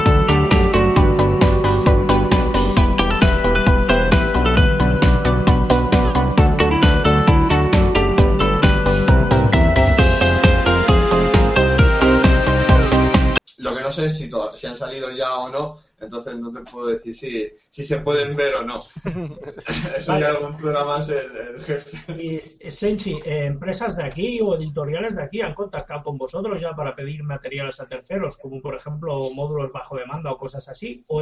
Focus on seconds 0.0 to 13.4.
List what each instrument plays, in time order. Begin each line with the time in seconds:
Already playing: lead electric guitar A4
0.06 analog synth bass D2, synth pluck A3 D4 F#4 A4, kick, closed hi-hat
0.17 handpan F#3
0.28 analog synth bass D2, handpan A3, synth pluck A3 D4 F#4 A4, lead electric guitar G4, closed hi-hat
0.51 analog synth bass F#2, synth pluck A3 D4 F#4 A4, lead electric guitar G4, handpan D5, kick, snare, closed hi-hat
0.62 handpan F#4
0.74 analog synth bass F#1, handpan A3, synth pluck A3 D4 F#4 C5, lead electric guitar F#4, closed hi-hat
0.85 handpan F#3
0.96 analog synth bass G1, handpan D3, synth pluck B3 D4 G4 B4, kick, closed hi-hat
1.07 handpan G3
1.19 analog synth bass G1, synth pluck B3 D4 G4 B4, closed hi-hat
1.41 analog synth bass G1, synth pluck B3 D4 G4 B4, handpan D5, kick, snare, closed hi-hat
1.53 handpan G4
1.64 analog synth bass G1, handpan B3, synth pluck B3 D4 G4 B4, open hi-hat
1.75 handpan G3
1.86 analog synth bass G1, synth pluck B3 D4 G4 B4, kick, closed hi-hat
1.98 handpan G3
2.09 analog synth bass G1, handpan B3, synth pluck B3 D4 G4 B4, closed hi-hat
2.31 analog synth bass B1, synth pluck B3 D4 G4 B4, handpan D5, kick, snare, closed hi-hat
2.43 handpan G4
2.54 analog synth bass F#1, handpan B3, synth pluck B3 D4 G4 B4, open hi-hat
2.65 handpan G3
2.77 analog synth bass E1, handpan E3, synth pluck B3 E4 G4 B4, kick, closed hi-hat
2.88 handpan G3
2.99 analog synth bass E1, synth pluck B3 E4 G4 B4, lead electric guitar G4, closed hi-hat
3.10 lead electric guitar A4
3.22 analog synth bass E1, synth pluck B3 E4 G4 B4, lead electric guitar B4, handpan E5, kick, snare, closed hi-hat
3.33 handpan G4
3.44 analog synth bass E1, handpan B3, synth pluck B3 E4 G4 B4, closed hi-hat
3.55 handpan G3, lead electric guitar B4
3.67 analog synth bass E1, synth pluck B3 E4 G4 B4, kick, closed hi-hat
3.78 handpan G3
3.89 analog synth bass E1, handpan B3, synth pluck B3 E4 G4 B4, lead electric guitar C5, closed hi-hat
4.12 analog synth bass A1, synth pluck B3 E4 G4 B4, lead electric guitar B4, handpan E5, kick, snare, closed hi-hat
4.23 handpan G4
4.34 analog synth bass B1, handpan B3, synth pluck B3 D4 F#4 B4, closed hi-hat
4.46 handpan F#3, lead electric guitar A4
4.57 handpan D3, lead electric guitar B4, kick, closed hi-hat
4.68 handpan F#3
4.80 analog synth bass B1, synth pluck B3 D4 F#4 B4, closed hi-hat
5.02 analog synth bass B1, synth pluck B3 D4 F#4 B4, handpan D5, kick, snare, closed hi-hat
5.13 handpan F#4
5.25 analog synth bass B1, handpan B3, synth pluck B3 D4 F#4 D5, closed hi-hat
5.36 handpan F#3
5.47 analog synth bass B1, synth pluck B3 D4 F#4 B4, kick, closed hi-hat
5.59 handpan F#3
5.70 analog synth bass B1, handpan B3, synth pluck B3 D4 F#4 B4, closed hi-hat
5.92 analog synth bass B1, synth pluck B3 D4 F#4 B4, handpan D5, kick, snare, closed hi-hat
6.04 handpan F#4
6.15 analog synth bass C2, handpan B3, synth pluck B3 D4 F#4 B4, closed hi-hat
6.26 handpan F#3
6.38 analog synth bass D2, handpan D3, synth pluck A3 D4 F#4 A4, kick, closed hi-hat
6.49 handpan F#3
6.60 analog synth bass D2, synth pluck A3 D4 F#4 A4, lead electric guitar F#4, closed hi-hat
6.71 lead electric guitar E4
6.82 analog synth bass D2, synth pluck A3 D4 F#4 A4, lead electric guitar B4, handpan D5, kick, snare, closed hi-hat
6.94 handpan F#4
7.05 analog synth bass D2, handpan A3, synth pluck A3 D4 F#4 A4, lead electric guitar A4, closed hi-hat
7.17 handpan F#3
7.27 analog synth bass D2, synth pluck A3 D4 F#4 A4, lead electric guitar E4, kick, closed hi-hat
7.39 handpan F#3
7.50 analog synth bass D2, handpan A3, synth pluck A3 D4 F#4 A4, lead electric guitar F#4, closed hi-hat
7.73 analog synth bass F#2, synth pluck A3 D4 F#4 A4, handpan D5, kick, snare, closed hi-hat
7.84 handpan F#4
7.95 analog synth bass F#1, handpan A3, synth pluck A3 D4 F#4 A4, lead electric guitar G4, closed hi-hat
8.07 handpan F#3
8.18 analog synth bass G1, handpan D3, synth pluck B3 D4 G4 B4, kick, closed hi-hat
8.29 handpan G3
8.40 analog synth bass G1, synth pluck B3 D4 G4 B4, lead electric guitar A4, closed hi-hat
8.63 analog synth bass G1, synth pluck B3 D4 G4 B4, lead electric guitar B4, handpan D5, kick, snare, closed hi-hat
8.74 handpan G4
8.86 analog synth bass G1, handpan B3, synth pluck B3 D4 G4 B4, open hi-hat
8.97 handpan G3
9.08 analog synth bass C2, synth pluck C4 E4 G4 A#4, kick, closed hi-hat, high tom
9.20 handpan A#3, high tom
9.31 analog synth bass C2, handpan C4, synth pluck C4 E4 G4 A#4, closed hi-hat, mid tom
9.42 mid tom
9.53 analog synth bass E2, synth pluck C4 E4 G4 A#4, handpan E5, lead electric guitar E5, kick, closed hi-hat, mid tom
9.65 handpan G4, mid tom
9.76 analog synth bass G1, synth pluck C4 E4 G4 A#4, handpan C4, lead electric guitar E5, floor tom, open hi-hat
9.87 handpan A#3, floor tom
9.98 analog synth bass F1, analog synth pad G#3 C4 F4, synth pluck G#3 C4 F4 G#4 C5, lead electric guitar C5, kick, closed hi-hat, crash
10.21 analog synth bass F1, synth pluck G#3 C4 F4 G#4 C5, lead electric guitar C5, closed hi-hat
10.44 analog synth bass F1, synth pluck G#3 C4 F4 G#4 C5, lead electric guitar C5, kick, snare, closed hi-hat
10.66 analog synth bass F1, synth pluck G#3 C4 F4 G#4 C5, lead electric guitar A#4, closed hi-hat
10.88 analog synth bass F1, synth pluck G#3 C4 F4 G#4 C5, lead electric guitar G#4, kick, closed hi-hat
11.11 analog synth bass F1, synth pluck G#3 C4 F4 G#4 C5, closed hi-hat
11.34 analog synth bass G#1, synth pluck G#3 C4 F4 G#4 A#4, kick, snare, closed hi-hat
11.56 analog synth bass C2, analog synth pad C3 D#4 G4, synth pluck G3 C4 D#4 G4 C5, lead electric guitar C5, closed hi-hat
11.79 lead electric guitar A#4, kick, closed hi-hat
12.01 analog synth bass C2, synth pluck G3 C4 D#4 G4 C5, lead electric guitar A#4, closed hi-hat
12.24 analog synth bass C2, synth pluck G3 C4 D#4 G4 C5, lead electric guitar C5, kick, snare, closed hi-hat
12.47 analog synth bass C2, synth pluck G3 C4 D#4 G4 C5, closed hi-hat
12.69 analog synth bass C2, synth pluck G3 C4 D#4 G4 C5, kick, closed hi-hat
12.92 analog synth bass C2, synth pluck G3 C4 D#4 G4 C5, closed hi-hat
13.14 analog synth bass C2, synth pluck G3 C4 D#4 G4 C5, kick, snare, closed hi-hat